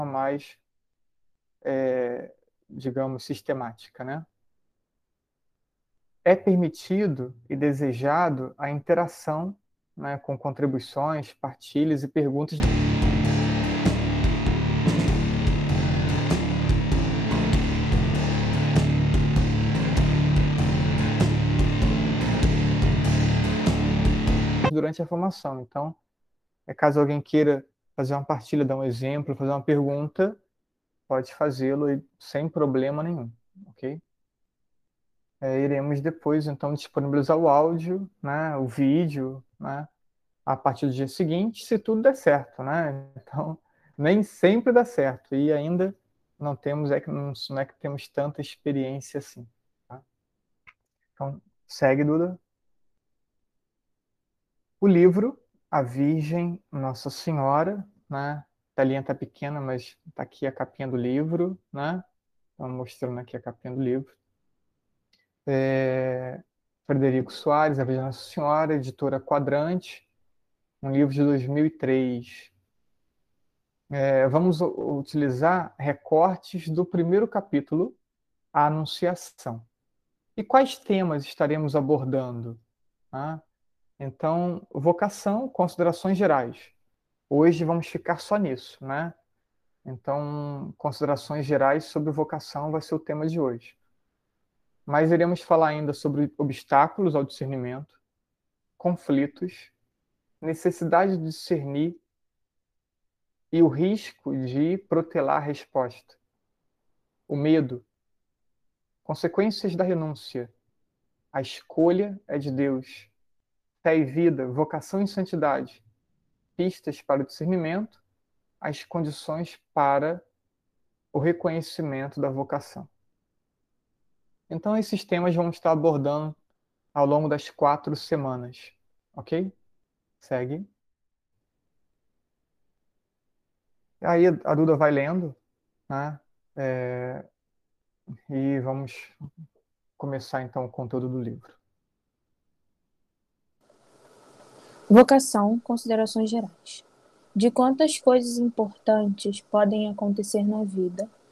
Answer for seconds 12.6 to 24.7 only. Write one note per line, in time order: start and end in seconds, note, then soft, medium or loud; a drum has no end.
12.62 12.93 D1 medium
12.62 13.65 D2 medium
12.62 13.62 A2 medium
12.62 13.62 D3 medium
12.62 kick loud
12.62 crash loud
13.02 13.19 F1 medium
13.02 kick medium
13.02 crash medium
13.24 13.71 D1 medium
13.24 crash medium
13.62 15.06 D2 medium
13.62 15.07 A2 medium
13.62 15.09 D3 medium
13.62 crash medium
13.85 14.32 D1 loud
13.85 snare loud
13.85 crash medium
14.24 kick loud
14.24 crash medium
14.46 14.77 D1 loud
14.46 kick medium
14.85 15.03 A1 medium
14.85 15.07 D2 medium
14.85 15.07 A2 medium
14.85 15.09 D3 medium
14.85 snare medium
14.98 snare medium
15.06 15.55 D1 medium
15.06 16.10 D2 medium
15.06 16.06 A2 medium
15.06 16.07 D3 medium
15.06 kick loud
15.06 crash medium
15.47 kick medium
15.47 crash medium
15.69 16.16 F1 loud
15.69 crash medium
16.07 17.52 D2 medium
16.07 17.52 A2 medium
16.07 17.54 D3 medium
16.07 crash medium
16.30 16.77 D1 medium
16.30 snare loud
16.30 crash medium
16.69 kick loud
16.69 crash medium
16.92 17.22 A1 medium
16.92 kick loud
16.92 crash medium
17.29 17.48 A#1 loud
17.29 17.52 D2 medium
17.29 17.52 A2 medium
17.29 17.55 D3 medium
17.29 crash medium
17.52 17.83 D1 loud
17.52 18.55 D2 medium
17.52 18.51 A2 medium
17.52 18.52 D3 loud
17.52 kick loud
17.52 crash medium
17.92 18.09 F1 medium
17.92 kick medium
17.92 crash medium
18.13 18.60 D1 loud
18.13 crash medium
18.53 19.95 D2 medium
18.53 19.97 A2 medium
18.53 19.98 D3 medium
18.53 crash medium
18.75 19.22 D1 loud
18.75 snare loud
18.75 crash medium
19.14 kick loud
19.14 crash medium
19.36 19.66 D1 loud
19.36 kick medium
19.36 crash medium
19.74 19.92 A1 medium
19.74 19.96 D2 medium
19.74 19.97 A2 medium
19.74 19.99 D3 medium
19.74 crash medium
19.96 20.44 D1 loud
19.96 20.99 D2 medium
19.96 20.96 A2 medium
19.96 20.96 D3 loud
19.96 kick loud
19.96 crash medium
20.36 kick medium
20.36 crash medium
20.58 21.05 F1 loud
20.58 crash medium
20.97 22.42 D2 medium
20.97 22.42 A2 medium
20.97 22.45 D3 medium
20.97 crash medium
21.20 21.67 D1 medium
21.20 snare loud
21.20 crash medium
21.59 kick medium
21.59 crash medium
21.82 22.12 A1 loud
21.82 kick medium
21.82 crash medium
22.20 22.38 A#1 medium
22.20 22.42 D2 medium
22.20 22.42 A2 medium
22.20 22.45 D3 medium
22.20 crash medium
22.42 22.73 D1 medium
22.42 23.41 D2 medium
22.42 23.41 A2 medium
22.42 23.42 D3 medium
22.42 kick loud
22.42 crash loud
22.82 22.99 F1 medium
22.82 kick medium
22.82 crash medium
23.04 23.52 D1 loud
23.04 crash medium
23.43 24.70 D2 medium
23.43 24.70 A2 medium
23.43 24.70 D3 medium
23.43 crash medium
23.66 24.13 D1 loud
23.66 snare loud
23.66 crash medium
24.05 kick medium
24.05 crash medium
24.27 24.57 D1 medium
24.27 kick medium
24.27 crash medium
24.65 24.70 D3 medium
24.65 24.70 C5 loud
24.65 high tom medium